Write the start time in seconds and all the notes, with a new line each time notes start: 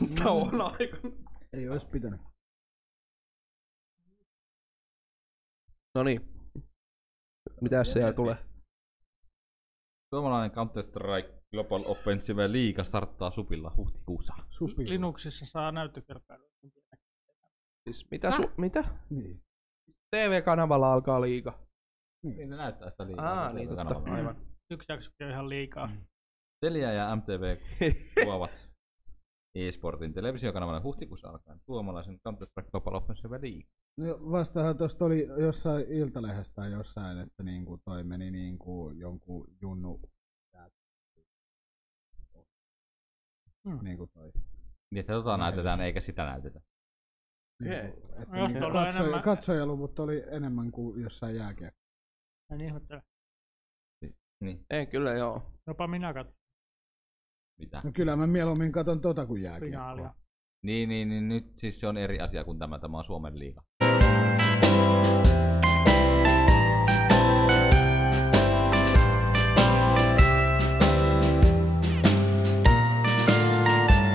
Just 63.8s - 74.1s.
Already playing: A#2 C3 E3 G3 C4 E4
63.80 A#4
64.01 G2 A2 C5, kick, snare
64.39 E4, snare
64.62 G2 E3 G3 C4 E4, snare, hi-hat pedal
65.03 snare
65.24 E2 C3, kick, snare
65.64 C6, snare
65.85 C2 E3 G3 C4 E4 B5, snare, hi-hat pedal
66.25 C4 E4 A5, snare
66.48 A1 G2 A#5, kick, snare
66.88 G5, snare
67.09 A#1 E3 G3 C4 E4 A5, snare, hi-hat pedal
67.49 F#5, snare
67.71 C2 C3 G5, kick, snare
68.12 snare
68.33 G1 E3 G3 C4 E4, snare, hi-hat pedal
68.73 D5, snare
68.84 snare
68.94 A1 G2 C5, kick, snare
69.35 D5, snare
69.56 A#1 E3 G3 C4 E4 C5, snare, hi-hat pedal
69.96 D5, snare
70.18 C2 C3 E5, kick, snare
70.59 snare
70.80 D2 E3 G3 C4 E4, snare, hi-hat pedal
71.21 snare
71.42 E2 G2, kick, snare
71.82 snare
72.04 G2 C3, snare, hi-hat pedal
72.44 snare
72.65 A#2 A#5, kick, snare
73.04 D5, snare
73.17 snare
73.28 A2 D3 D4 F4 F5, snare, hi-hat pedal
73.66 A#5, snare
73.88 G2 A2 A5, kick, snare